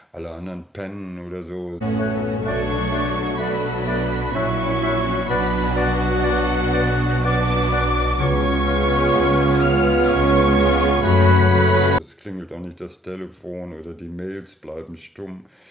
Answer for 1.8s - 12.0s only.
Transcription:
Already playing: A1 F#2 A2 C#3 A3 B3 C#4 F#4 A4 C#5 F#5
1.84 C#5
1.99 A3 C#5 F#6
2.15 A4
2.45 B1 B2 F#3 A3 D4 F#4 C#5 D5 C#6 F#6
2.77 F#3
2.91 A3 D5 F#6
3.08 D4
3.38 F#3 A3 D4 F#4 B4 D5 B5 F#6
3.71 A4
3.86 A3 B3 D5 F#6
4.03 D5
4.34 A#1 A#2 F#3 C#4 E4 F#4 C#5 E5 C#6 F#6
4.66 E4
4.82 C#4 E5 F#6
4.98 F#4 C#5
5.28 B1 B2 F#3 B3 D4 F#4 B4 D5 B5 F#6
5.60 F#3
5.74 B3 F#4 D5 F#5 F#6
5.91 D4
6.23 B3 F#4 D5 F#6
6.56 B4
6.73 B3 D5 F#6
6.91 D5
7.24 F#3 B3 D4 F#4 D5 F#5 D6 F#6
7.56 D5
7.72 B3 D5 F#6
7.88 B4
8.18 C#2 C#3 B3 F4 C#5 C#6 F6
8.51 G#3
8.67 G#3 B3 C#4 F4
8.83 C#4
9.14 C#2 C#3 F4
9.46 B4
9.61 G#3 B3 C#4 F4 F5 F6
9.77 C#5
10.08 C#2 C#3 C#5 F5 C#6
10.40 C#5
10.56 G#3 B3 C#4 F4
10.72 B4
11.03 F#1 F#2 F#3 A3 C#4 F#4 B4 B5 F#6
11.36 C#3
11.50 F#3 A3 C#4 F#4
11.67 C#4

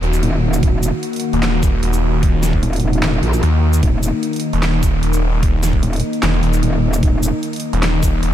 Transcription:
Already playing: D#3 A#3 F#4
0.03 D#1, closed hi-hat
0.13 shaker
0.23 D#1, closed hi-hat
0.53 shaker
0.63 D#1, kick, closed hi-hat
0.83 closed hi-hat, shaker
1.03 closed hi-hat
1.13 closed hi-hat
1.16 closed hi-hat
1.20 closed hi-hat
1.33 D#1, closed hi-hat
1.43 snare, clap, closed hi-hat
1.63 kick, closed hi-hat, shaker
1.73 D#1
1.83 D#1, closed hi-hat
1.93 shaker
2.23 kick, closed hi-hat
2.43 snare, closed hi-hat, shaker
2.53 kick
2.63 D#1, closed hi-hat
2.73 closed hi-hat
2.76 closed hi-hat
2.80 D#1, closed hi-hat
2.93 closed hi-hat
3.03 snare, clap, closed hi-hat
3.23 A#1, closed hi-hat
3.33 shaker
3.43 D#2, closed hi-hat
3.73 shaker
3.83 D#1 D#4, kick, closed hi-hat
4.03 closed hi-hat, shaker
4.23 closed hi-hat
4.33 closed hi-hat
4.36 closed hi-hat
4.40 closed hi-hat
4.53 D#1, closed hi-hat
4.63 snare, clap, closed hi-hat
4.83 kick, closed hi-hat, shaker
4.93 D#1
5.03 D#1, closed hi-hat
5.13 shaker
5.43 kick, closed hi-hat
5.63 snare, closed hi-hat, shaker
5.73 kick
5.83 D#1, closed hi-hat
5.93 closed hi-hat
5.96 closed hi-hat
6.00 closed hi-hat
6.13 closed hi-hat
6.23 E1, snare, clap, closed hi-hat
6.43 D#1, closed hi-hat
6.53 shaker
6.63 D#1, closed hi-hat
6.93 shaker
7.03 D#1, kick, closed hi-hat
7.23 closed hi-hat, shaker
7.43 closed hi-hat
7.53 closed hi-hat
7.56 closed hi-hat
7.60 closed hi-hat
7.73 D#1, closed hi-hat
7.83 snare, clap, closed hi-hat
8.03 kick, closed hi-hat, shaker
8.13 D#1
8.23 D#1, closed hi-hat

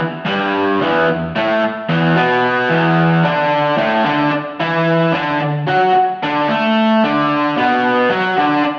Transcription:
0.25 G2 G3
0.81 E2 E3
1.08 E2
1.35 A2 A3
1.62 muted overdriven electric guitar stroke
1.89 E2 E3
2.15 B2 B3
2.70 E2 E3
3.24 D3 D4
3.77 A2 A3
4.04 D3 D4
4.32 muted overdriven electric guitar stroke
4.60 E3 E4
5.14 D3 D4
5.41 D3
5.67 F#3 F#4
5.95 muted overdriven electric guitar stroke
6.23 D3 D4
6.48 A3 A4
7.04 D3 D4
7.57 B2 B3
8.10 F#3 F#4
8.37 D3 D4
8.65 muted overdriven electric guitar stroke

